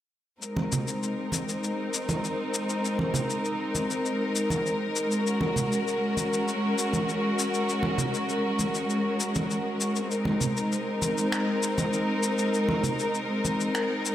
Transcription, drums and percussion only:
0.42 cabasa
0.57 high conga
0.72 low conga, cabasa
0.88 cabasa
1.03 cabasa
1.32 high conga, cabasa
1.49 cabasa
1.64 cabasa
1.94 cabasa
2.09 high conga, cabasa
2.24 cabasa
2.54 cabasa
2.69 cabasa
2.85 cabasa
2.99 high conga
3.14 low conga, cabasa
3.30 cabasa
3.45 cabasa
3.75 high conga, cabasa
3.91 cabasa
4.05 cabasa
4.36 cabasa
4.50 high conga, cabasa
4.66 cabasa
4.96 cabasa
5.11 cabasa
5.27 cabasa
5.41 high conga
5.56 low conga, cabasa
5.72 cabasa
5.88 cabasa
6.17 high conga, cabasa
6.33 cabasa
6.48 cabasa
6.78 cabasa
6.93 high conga, cabasa
7.09 cabasa
7.39 cabasa
7.54 cabasa
7.69 cabasa
7.83 high conga
7.98 low conga, cabasa
8.14 cabasa
8.29 cabasa
8.59 high conga, cabasa
8.75 cabasa
8.90 cabasa
9.20 cabasa
9.35 high conga, cabasa
9.51 cabasa
9.81 cabasa
9.96 cabasa
10.11 cabasa
10.25 high conga
10.41 low conga, cabasa
10.57 cabasa
10.72 cabasa
11.02 high conga, cabasa
11.18 cabasa
11.32 finger snap, cabasa
11.63 cabasa
11.78 high conga, cabasa
11.93 cabasa
12.23 cabasa
12.38 cabasa
12.54 cabasa
12.69 high conga
12.83 low conga, cabasa
12.99 cabasa
13.14 cabasa
13.45 high conga, cabasa
13.60 cabasa
13.75 finger snap, cabasa
14.05 cabasa

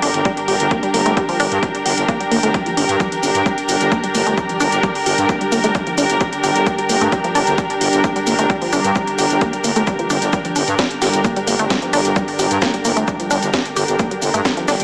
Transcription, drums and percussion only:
0.02 open hi-hat
0.14 closed hi-hat
0.25 kick, closed hi-hat
0.37 closed hi-hat
0.48 open hi-hat
0.60 closed hi-hat
0.71 kick, closed hi-hat
0.83 closed hi-hat
0.94 open hi-hat
1.06 closed hi-hat
1.17 kick, closed hi-hat
1.29 open hi-hat
1.40 open hi-hat
1.52 closed hi-hat
1.63 kick, closed hi-hat
1.75 closed hi-hat
1.86 open hi-hat
1.98 closed hi-hat
2.08 kick, closed hi-hat
2.21 closed hi-hat
2.32 open hi-hat
2.43 closed hi-hat
2.54 kick, closed hi-hat
2.66 closed hi-hat
2.77 open hi-hat
2.89 closed hi-hat
3.00 kick, closed hi-hat, shaker
3.12 closed hi-hat, shaker
3.23 open hi-hat, shaker
3.35 closed hi-hat, shaker
3.46 kick, closed hi-hat, shaker
3.58 closed hi-hat, shaker
3.69 open hi-hat, shaker
3.81 closed hi-hat, shaker
3.92 kick, closed hi-hat, shaker
4.04 closed hi-hat, shaker
4.15 open hi-hat, shaker
4.27 closed hi-hat, shaker
4.38 kick, closed hi-hat, shaker
4.49 closed hi-hat, shaker
4.60 open hi-hat, shaker
4.72 closed hi-hat, shaker
4.83 kick, closed hi-hat, shaker
4.95 open hi-hat, shaker
5.06 open hi-hat, shaker
5.18 closed hi-hat, shaker
5.29 kick, closed hi-hat, shaker
5.41 closed hi-hat, shaker
5.52 open hi-hat, shaker
5.64 closed hi-hat, shaker
5.75 kick, closed hi-hat, shaker
5.87 closed hi-hat, shaker
5.98 open hi-hat, shaker
6.10 closed hi-hat, shaker
6.21 kick, closed hi-hat, shaker
6.33 closed hi-hat, shaker
6.44 open hi-hat, shaker
6.56 closed hi-hat, shaker
6.67 kick, closed hi-hat, shaker
6.78 closed hi-hat, shaker
6.89 open hi-hat, shaker
7.01 closed hi-hat, shaker
7.12 kick, closed hi-hat, shaker
7.24 closed hi-hat, shaker
7.35 open hi-hat, shaker
7.47 closed hi-hat, shaker
7.58 kick, closed hi-hat, shaker
7.70 closed hi-hat, shaker
7.81 open hi-hat, shaker
7.93 closed hi-hat, shaker
8.04 kick, closed hi-hat, shaker
8.16 closed hi-hat, shaker
8.27 open hi-hat, shaker
8.39 closed hi-hat, shaker
8.50 kick, closed hi-hat, shaker
8.62 open hi-hat, shaker
8.73 open hi-hat, shaker
8.84 closed hi-hat, shaker
8.96 kick, closed hi-hat, shaker
9.07 closed hi-hat, shaker
9.18 open hi-hat, shaker
9.30 closed hi-hat, shaker
9.41 kick, closed hi-hat, shaker
9.53 closed hi-hat, shaker
9.64 open hi-hat, shaker
9.76 closed hi-hat, shaker
9.87 kick, closed hi-hat, shaker
9.99 closed hi-hat, shaker
10.10 open hi-hat, shaker
10.22 closed hi-hat, shaker
10.33 kick, closed hi-hat, shaker
10.45 closed hi-hat, shaker
10.56 open hi-hat, shaker
10.68 closed hi-hat, shaker
10.79 kick, snare, closed hi-hat, shaker
10.91 closed hi-hat, shaker
11.02 snare, open hi-hat, shaker
11.14 closed hi-hat, shaker
11.25 kick, closed hi-hat, shaker
11.36 closed hi-hat, shaker
11.47 open hi-hat, shaker
11.59 closed hi-hat, shaker
11.70 kick, snare, closed hi-hat, shaker
11.82 closed hi-hat, shaker
11.93 open hi-hat, shaker
12.05 closed hi-hat, shaker
12.16 kick, closed hi-hat, shaker
12.28 open hi-hat, shaker
12.39 open hi-hat, shaker
12.51 closed hi-hat, shaker
12.62 kick, snare, closed hi-hat, shaker
12.74 closed hi-hat, shaker
12.85 open hi-hat, shaker
12.97 closed hi-hat, shaker
13.08 kick, closed hi-hat, shaker
13.20 closed hi-hat, shaker
13.31 open hi-hat, shaker
13.43 closed hi-hat, shaker
13.54 kick, snare, closed hi-hat, shaker
13.65 closed hi-hat, shaker
13.76 open hi-hat, shaker
13.88 closed hi-hat, shaker
13.99 kick, closed hi-hat, shaker
14.11 closed hi-hat, shaker
14.22 open hi-hat, shaker
14.34 closed hi-hat, shaker
14.45 kick, snare, closed hi-hat, shaker
14.57 closed hi-hat, shaker
14.68 snare, open hi-hat, shaker
14.80 closed hi-hat, shaker

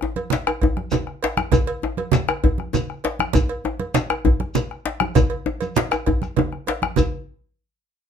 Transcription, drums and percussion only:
0.01 bombo rim, high conga, djembe tone
0.16 cowbell, high conga
0.30 bombo rim, djembe slap, low conga, shekere
0.47 bombo rim, cowbell, djembe tone
0.61 bombo low, cowbell, djembe bass
0.77 bombo rim, high conga
0.91 cowbell, djembe tone, low conga, shekere
1.07 bombo rim
1.23 cowbell, djembe slap
1.37 bombo rim, high conga, djembe tone
1.52 bombo rim, bombo low, cowbell, high conga, low conga, djembe bass, shekere
1.67 cowbell
1.82 bombo rim, high conga, djembe tone
1.97 cowbell, high conga
2.12 bombo rim, djembe slap, low conga, shekere
2.28 bombo rim, cowbell, djembe tone
2.44 bombo low, cowbell, djembe bass
2.58 bombo rim, high conga
2.73 cowbell, djembe tone, low conga, shekere
2.90 bombo rim
3.04 cowbell, djembe slap
3.19 bombo rim, high conga, djembe tone
3.33 bombo rim, bombo low, cowbell, high conga, low conga, djembe bass, shekere
3.49 cowbell
3.64 bombo rim, high conga, djembe tone
3.79 cowbell, high conga
3.94 bombo rim, djembe slap, low conga, shekere
4.10 bombo rim, cowbell, djembe tone
4.25 bombo low, cowbell, djembe bass
4.40 bombo rim, high conga
4.55 cowbell, djembe tone, low conga, shekere
4.71 bombo rim
4.86 djembe slap
5.00 bombo rim, high conga, djembe tone
5.15 bombo low, cowbell, low conga, djembe bass, shekere
5.30 cowbell, djembe slap
5.46 djembe slap, djembe tone
5.61 cowbell, high conga, shekere
5.76 djembe slap, high conga, low conga, shekere
5.91 bombo rim, cowbell, djembe tone, shekere
6.06 bombo rim, bombo low, cowbell, high conga, djembe bass
6.22 bombo rim, djembe slap, high conga, shekere
6.37 cowbell, djembe slap, djembe tone, low conga
6.52 bombo rim, high conga
6.67 cowbell, djembe slap, high conga
6.82 bombo rim, djembe slap, high conga, djembe tone
6.96 bombo low, cowbell, low conga, djembe bass, shekere

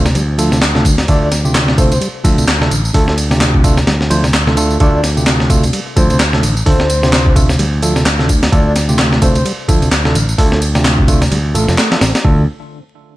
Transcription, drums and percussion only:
0.06 snare, tambourine
0.15 ride, tambourine
0.39 ride, tambourine
0.52 snare, tambourine
0.62 snare, clap, ride, tambourine
0.75 snare
0.85 kick, ride, tambourine
0.98 snare, ride, tambourine
1.08 kick, ride, tambourine
1.32 snare, ride, tambourine
1.45 tambourine
1.55 snare, clap, ride, tambourine
1.68 snare
1.78 kick, ride, tambourine
1.92 ride, tambourine
2.02 ride, tambourine
2.25 kick, ride, tambourine
2.38 ride, tambourine
2.48 snare, clap, ride
2.62 snare
2.71 ride, tambourine
2.85 tambourine
2.94 kick, open hi-hat
3.08 snare
3.18 ride, tambourine
3.31 snare, tambourine
3.41 snare, clap, ride, tambourine
3.54 kick
3.64 kick, ride, tambourine
3.77 snare, tambourine
3.87 snare, ride, tambourine
4.01 snare
4.11 ride, tambourine
4.24 snare, tambourine
4.34 snare, clap, ride, tambourine
4.47 snare
4.57 ride, tambourine
4.70 tambourine
4.80 kick, ride, tambourine
5.04 snare, ride, tambourine
5.17 tambourine
5.27 snare, clap, ride, tambourine
5.40 snare
5.50 kick, ride, tambourine
5.63 ride, tambourine
5.73 ride, tambourine
5.97 kick, ride, tambourine
6.10 ride, tambourine
6.20 snare, clap, ride, tambourine
6.33 snare
6.43 ride, tambourine
6.57 tambourine
6.66 kick, open hi-hat, tambourine
6.80 snare
6.90 ride, tambourine
7.03 snare, tambourine
7.13 snare, clap, ride, tambourine
7.26 kick
7.36 kick, ride, tambourine
7.49 snare, tambourine
7.59 ride, tambourine
7.82 ride, tambourine
7.96 snare, tambourine
8.06 snare, clap, ride, tambourine
8.19 snare
8.29 kick, ride, tambourine
8.43 snare, ride, tambourine
8.52 kick, ride, tambourine
8.76 snare, ride, tambourine
8.89 tambourine
8.99 snare, clap, ride, tambourine
9.13 snare
9.22 kick, ride, tambourine
9.35 ride, tambourine
9.45 ride, tambourine
9.69 kick, ride, tambourine
9.82 ride, tambourine
9.92 snare, clap, ride, tambourine
10.05 snare
10.15 ride, tambourine
10.29 tambourine
10.38 kick, open hi-hat, tambourine
10.52 snare
10.62 ride, tambourine
10.75 snare, tambourine
10.85 snare, clap, ride, tambourine
10.98 kick
11.08 kick, ride, tambourine
11.22 snare, ride, tambourine
11.32 ride, tambourine
11.55 ride, tambourine
11.68 snare, tambourine
11.78 snare, clap, ride, tambourine
11.92 snare, ride
12.01 snare, ride, tambourine
12.15 snare, ride, tambourine
12.25 kick

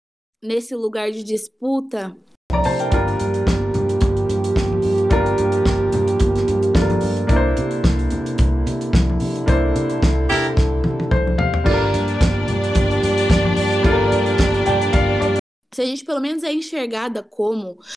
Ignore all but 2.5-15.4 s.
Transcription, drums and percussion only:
2.53 high conga
2.64 open hi-hat
2.79 closed hi-hat
2.92 kick, closed hi-hat, muted conga
3.08 closed hi-hat
3.20 closed hi-hat
3.34 closed hi-hat
3.47 kick, snare, high conga
3.74 closed hi-hat, low conga
3.89 closed hi-hat
4.01 kick, closed hi-hat, muted conga
4.17 closed hi-hat
4.29 closed hi-hat
4.44 closed hi-hat
4.56 kick, snare, high conga
4.72 high conga
4.82 open hi-hat
4.98 closed hi-hat
5.11 kick, closed hi-hat, muted conga
5.26 closed hi-hat
5.38 closed hi-hat
5.52 closed hi-hat
5.66 kick, snare, high conga
5.92 closed hi-hat, low conga
6.08 closed hi-hat
6.20 kick, closed hi-hat, muted conga
6.36 snare, closed hi-hat
6.48 closed hi-hat, muted conga
6.63 closed hi-hat
6.75 kick, snare, high conga
6.90 closed hi-hat, high conga
7.01 open hi-hat
7.17 closed hi-hat
7.29 kick, closed hi-hat, muted conga
7.57 closed hi-hat
7.71 closed hi-hat
7.84 kick, snare, high conga
7.99 closed hi-hat
8.10 closed hi-hat, low conga
8.26 closed hi-hat
8.38 kick, closed hi-hat, muted conga
8.66 closed hi-hat, muted conga
8.81 closed hi-hat
8.93 kick, snare, high conga
9.09 high conga
9.20 open hi-hat
9.36 closed hi-hat
9.48 kick, closed hi-hat, muted conga
9.76 closed hi-hat
9.89 closed hi-hat
10.02 kick, snare, high conga
10.29 open hi-hat, low conga
10.44 closed hi-hat
10.57 kick, snare, muted conga
10.84 high tom, muted conga
11.00 high tom
11.11 kick, mid tom, high conga
11.27 high conga
11.39 floor tom
11.54 floor tom
11.66 kick, crash, muted conga
11.94 closed hi-hat
12.08 closed hi-hat
12.21 kick, snare, closed hi-hat, high conga
12.48 closed hi-hat, low conga
12.64 closed hi-hat
12.75 kick, closed hi-hat, muted conga, low conga
12.91 closed hi-hat
13.03 closed hi-hat, muted conga
13.18 closed hi-hat
13.30 kick, snare, closed hi-hat, high conga
13.45 high conga
13.57 open hi-hat
13.72 closed hi-hat
13.84 kick, closed hi-hat, muted conga
14.12 closed hi-hat
14.26 closed hi-hat
14.38 kick, snare, closed hi-hat, high conga
14.54 closed hi-hat
14.66 closed hi-hat, low conga
14.81 closed hi-hat
14.93 kick, closed hi-hat, muted conga, low conga
15.22 closed hi-hat
15.36 closed hi-hat

